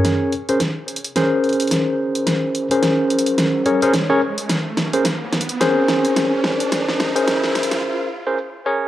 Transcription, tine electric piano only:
X:1
M:4/4
L:1/16
Q:"Swing 16ths" 1/4=108
K:Bbm
V:1 name="Tine electric piano"
[DABd]2 z [DABc] z4 [DABc]8- | [DABc]3 [DABc]6- [DABc] [DABd] [DABc] z [DABd] z2 | z3 [DABc] z4 [DABc]8- | [DABc]3 [DABc]6- [DABc] z [DABc] z2 [DABd]2 |]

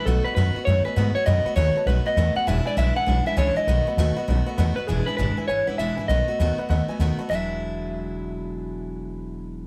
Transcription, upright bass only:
X:1
M:4/4
L:1/8
Q:"Swing" 1/4=199
K:E
V:1 name="Upright bass" clef=bass
B,,, z F,, z F,, z G,, z | F,, z D,, z B,,, z E,, z | E,,, z B,,, z B,,, z C,, z | B,,, z D,, z B,,, z E,, z |
E,,, z G,,, z G,,, G,,, E,,, G,,, | B,,, z D,, z D,, z D,, z | E,,,8- | E,,,8 |]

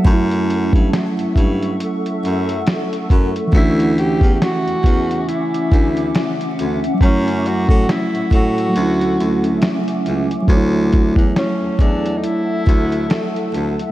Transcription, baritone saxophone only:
X:1
M:4/4
L:1/16
Q:"Swing 16ths" 1/4=69
K:D
V:1 name="Baritone saxophone" clef=bass
F,,3 G,, z G,, G,,2 z2 F,,2 z2 F,, z | D,,3 E,, z E,, E,,2 z2 D,,2 z2 D,, z | F,,3 A,, z A,, A,,2 D,,2 D,,2 z2 C,, z | D,,3 E,, z E,, E,,2 z2 D,,2 z2 D,, z |]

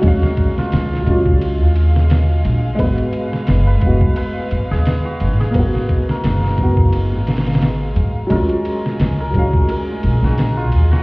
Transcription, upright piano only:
X:1
M:4/4
L:1/8
Q:"Swing 16ths" 1/4=87
K:Ebm
V:1 name="Upright piano"
[G,A,Df]3 [G,A,DF]4- [G,A,DF] | [A,CG]3 [A,CG]4- [A,CG] | [B,CG]3 [B,CG]4- [B,CG] | [G,A,DF]3 [G,A,Df]4- [G,A,Df] |]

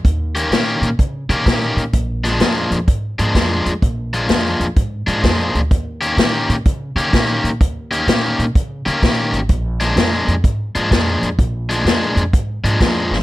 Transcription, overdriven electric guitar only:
X:1
M:4/4
L:1/8
Q:"Swing" 1/4=127
K:Eb
V:1 name="Overdriven electric guitar" clef=bass
z [E,B,_DG] [E,B,DG] z2 [E,B,DG] [E,B,DG] z | z [B,,F,A,D] [B,,F,A,D] z2 [B,,F,A,D] [B,,F,A,D] z | z [B,,F,A,D] [B,,F,A,D] z2 [B,,F,A,D] [B,,F,A,D] z | z [E,B,_DG] [E,B,DG] z2 [E,B,DG] [E,B,DG] z |
z [E,B,_DG] [E,B,DG] z2 [E,B,DG] [E,B,DG] z | z [B,,F,A,D] [B,,F,A,D] z2 [B,,F,A,D] [B,,F,A,D] z | z [B,,F,A,D] [B,,F,A,D] z2 [B,,F,A,D] [B,,F,A,D] z |]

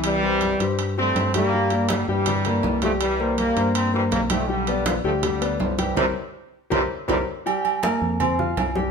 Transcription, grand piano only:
X:1
M:4/4
L:1/8
Q:1/4=162
K:Cmix
V:1 name="Grand piano"
[E,Ee] [G,Gc]2 [G,Gc]2 [G,Gc]2 [G,Gg] | [G,Gg] [B,Bd]2 [G,Gg] [G,Gg] [B,Bd]2 [G,Gg]- | [G,Gg] [B,Bc]2 [B,Bc]2 [B,Bc]2 [G,Gg] | [G,Gg] [=B,=Bd]2 [G,Gg] [G,Gg] [B,Bd]2 [G,Gg] |
[GBc] z3 [GBc] z [GBc] z | [G,Gg]2 [B,Bb]2 [Ccc'] [Fff']2 [G,Gg] |]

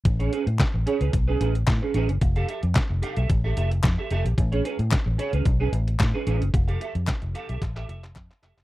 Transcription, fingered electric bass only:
X:1
M:4/4
L:1/16
Q:1/4=111
K:A
V:1 name="Fingered electric bass" clef=bass
A,,,2 z A,, z A,,, z C,, B,,,2 A,,,2 A,, z A,,, F,,, | =F,,,2 z =F,, z F,,, z B,,, A,,,2 F,,,2 F,, z F,,, _B,,, | A,,,2 z A,, z A,,, z C,, B,,,2 A,,,2 A,, z A,,, F,,, | =F,,,2 z =F,, z F,,, z B,,, A,,,2 F,,,2 F,, z F,,, ^F,,, |]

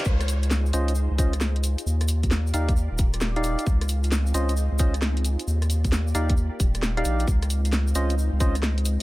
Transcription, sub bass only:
X:1
M:4/4
L:1/16
Q:"Swing 16ths" 1/4=133
K:Db
V:1 name="Sub bass" clef=bass
D,,6 D,,3 D,,6 z | E,,6 E,,3 E,,,6 z | D,,6 D,,3 D,,6 z | E,,6 E,,3 z E,,,4 B,,,2 |
D,,6 D,,3 D,,6 z |]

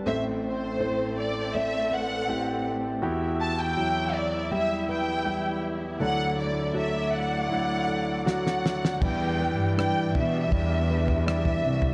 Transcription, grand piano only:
X:1
M:4/4
L:1/8
Q:1/4=81
K:Em
V:1 name="Grand piano"
[A,Cc]2 [A,Cc]2 [A,Cd]2 [A,CG]2 | [EFG]2 [F,E]2 [G,EG]2 [G,EG]2 | [F,DA]2 [F,DA]2 [F,DE]2 [F,DF]2 | [G,Ed] [G,EB] [G,Ed]2 [G,Ed]2 [G,Ed]2 |]
V:2 name="Grand piano" clef=bass
[A,,,A,,]8 | E,,8 | [D,,D,]8 | E,3 z4 z |]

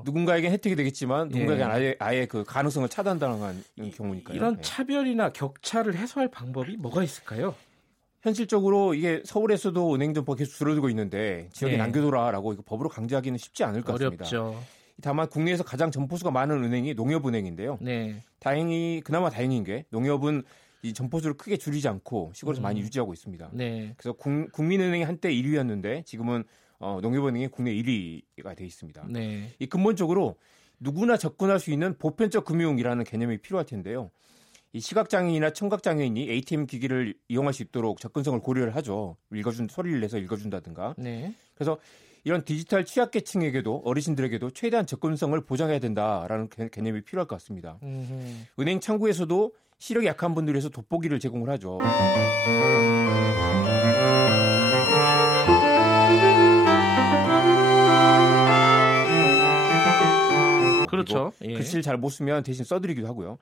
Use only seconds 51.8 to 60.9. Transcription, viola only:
X:1
M:3/4
L:1/16
Q:1/4=99
K:Bb
V:1 name="Viola"
z12 | z12 | F D =E2 F G F2 E2 C D | =E F G2 E2 F G A4 |
G4 A2 G2 F4 |]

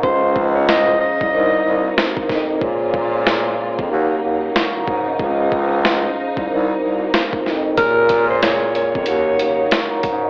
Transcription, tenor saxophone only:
X:1
M:4/4
L:1/16
Q:"Swing 16ths" 1/4=93
K:Bbm
V:1 name="Tenor saxophone"
c3 d e2 e6 z4 | z16 | z16 | B3 c d2 d6- d z3 |]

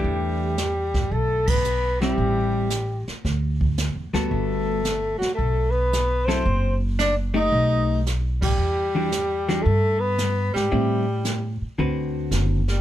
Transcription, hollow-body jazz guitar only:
X:1
M:4/4
L:1/8
Q:"Swing" 1/4=112
K:Em
V:1 name="Hollow-body jazz guitar"
[E,A,DG]2 z4 z [G,CE]- | [G,CE]2 z4 z [G,B,FA]- | [G,B,FA]2 z4 z [F,CEA] | z3 [A,^DG]3 z2 |
z [E,G,DF] z [E,G,DF] z4 | [G,CE] z3 [D,CFB]3 z |]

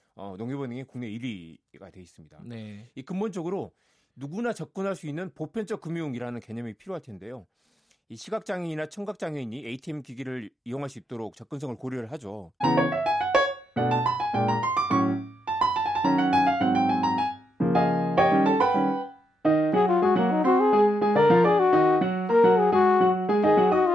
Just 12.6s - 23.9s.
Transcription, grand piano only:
X:1
M:4/4
L:1/8
Q:1/4=211
K:G#m
V:1 name="Grand piano"
a c e g f c z2 | f =a b g =g ^a ^b =d' | c' z3 =a b (3a g a | a f g ^e f =g ^g a |
g z3 [Gd^eg]3 [=Gcd=g]- | [=Gcd=g] [=A=a] [Bfgb]3 z3 | [D,Dd]2 [F,Ff]2 [G,Gg] [F,Ff]2 [^B,^B^b]- | [^B,^B^b] [G,Gg]2 [G,Gg] [=D,=D=d] [^E,^E^e] [Dd=d']2 |
[D,Dd]2 [F,Ff]2 [A,Aa] [F,Ff]2 [G,Gg]- | [G,Gg] [F,Ff]2 [G,Gg] [D,Dd] [F,Ff] [Ddd']2 |]
V:2 name="Grand piano" clef=bass
[C,E,B,] z6 z | [B,,=A,=D] z3 [^A,,G,D] z3 | [=A,,F,C] z6 z | [D,F,C]3 z [G,,F,^B,]4 |
z3 [C,^E,A,]4- [C,E,A,] | [D,=G,C] z2 [D,G,C] z4 | z8 | z8 |
z8 | z8 |]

